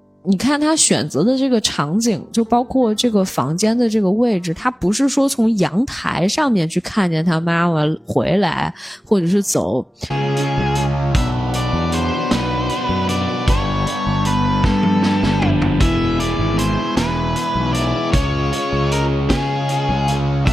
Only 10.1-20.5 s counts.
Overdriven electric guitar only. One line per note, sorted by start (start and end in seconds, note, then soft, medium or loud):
10.10 10.37 C#3 medium
10.10 10.38 G#3 medium
10.10 10.39 C#4 medium
10.10 10.39 F4 medium
10.38 11.13 C#3 medium
10.38 10.77 G#3 medium
10.38 10.76 C#4 medium
10.38 10.75 F4 medium
10.76 11.14 G#3 medium
10.76 11.13 C#4 medium
10.76 11.13 F4 medium
11.15 11.93 B2 medium
11.15 11.55 F#3 medium
11.15 11.55 B3 medium
11.15 11.53 D4 medium
11.54 12.32 F#3 medium
11.54 12.32 B3 medium
11.54 12.31 D4 medium
12.32 12.69 B2 medium
12.32 12.70 F#3 medium
12.32 12.72 B3 medium
12.32 12.71 D4 medium
12.70 13.46 B2 medium
12.70 13.10 F#3 medium
12.70 13.10 B3 medium
12.70 13.07 D4 medium
13.09 13.47 F#3 medium
13.09 13.49 B3 medium
13.09 13.46 D4 medium
13.47 14.25 G2 medium
13.47 14.26 D3 medium
13.47 13.88 G3 medium
13.47 13.87 B3 medium
13.47 13.85 D4 medium
13.86 14.63 G3 medium
13.86 14.63 B3 medium
13.86 14.62 D4 medium
14.63 15.43 G2 medium
14.63 15.01 D3 medium
14.63 15.02 G3 medium
14.63 15.03 B3 medium
14.63 15.04 D4 medium
15.02 15.78 D3 medium
15.02 15.43 G3 medium
15.02 15.42 B3 medium
15.02 15.40 D4 medium
15.41 15.80 G3 soft
15.41 15.79 B3 medium
15.41 15.79 D4 medium
15.80 16.58 E3 medium
15.80 16.21 G#3 medium
15.80 16.19 B3 medium
15.80 16.18 E4 medium
16.19 16.97 G#3 medium
16.19 16.96 B3 medium
16.19 16.95 E4 medium
16.96 17.34 E3 medium
16.96 17.35 G#3 medium
16.96 17.36 B3 medium
16.96 17.37 E4 medium
17.35 18.12 E3 medium
17.35 17.76 G#3 medium
17.35 17.75 B3 medium
17.35 17.74 E4 medium
17.75 18.13 G#3 medium
17.75 18.13 B3 medium
17.75 18.12 E4 medium
18.13 18.92 C#3 medium
18.13 18.53 G#3 medium
18.13 18.52 C#4 medium
18.13 18.51 F4 medium
18.52 19.30 G#3 medium
18.52 19.29 C#4 medium
18.52 19.28 F4 medium
19.29 19.66 C#3 medium
19.29 19.67 G#3 medium
19.29 19.68 C#4 medium
19.29 19.69 F4 medium
19.68 20.44 C#3 medium
19.68 20.09 G#3 medium
19.68 20.08 C#4 medium
19.68 20.06 F4 medium
20.07 20.46 G#3 medium
20.07 20.45 C#4 medium
20.07 20.45 F4 medium
20.47 20.52 B2 medium
20.47 20.52 F#3 medium
20.47 20.52 B3 medium
20.47 20.52 D4 medium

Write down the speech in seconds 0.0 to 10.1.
你看他选择的这个场景，就包括这个房间的这个位置，他不是说从阳台上面去看见他妈妈回来或者是走，